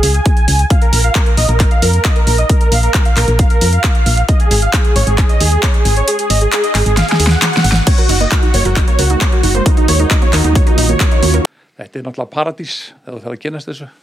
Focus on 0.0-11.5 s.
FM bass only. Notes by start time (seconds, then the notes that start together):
0.03 C#2
0.48 C#2
0.93 A#1
1.37 A#1
1.49 A#1
1.82 F2
2.27 A#1
2.72 A#1
3.17 A#1
3.28 A#1
3.61 F2
4.06 A#1
4.51 G#1
4.96 G#1
5.07 G#1
5.41 D#2
5.85 G#1
6.30 G#1
6.75 G#1
6.86 G#1
7.20 D#2
7.64 G#1
8.09 F#1
8.54 F#1
8.65 F#1
8.99 C#2
9.43 F#1
9.88 D#2
10.33 D#2
10.44 D#2
10.78 A#1
11.23 D#2